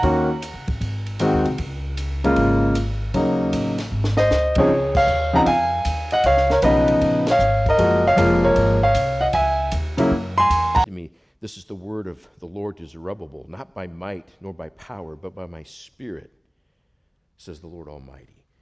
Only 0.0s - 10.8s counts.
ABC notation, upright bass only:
X:1
M:4/4
L:1/8
Q:"Swing" 1/4=155
K:Db
V:1 name="Upright bass" clef=bass
E,,2- (3E,, D,, =A,,, _A,,,2- (3A,,, E,, C,, | D,,4 A,,,4 | E,,2 =A,,,2 _A,,,2 =D,,2 | D,,2 E,,2 F,,2 E,,2 |
D,,2 _C,,2 B,,,2 A,,,2 | G,,,2 F,,,2 A,,,2 C,,2 | D,,2 E,,2 G,,2 =E,,2 |]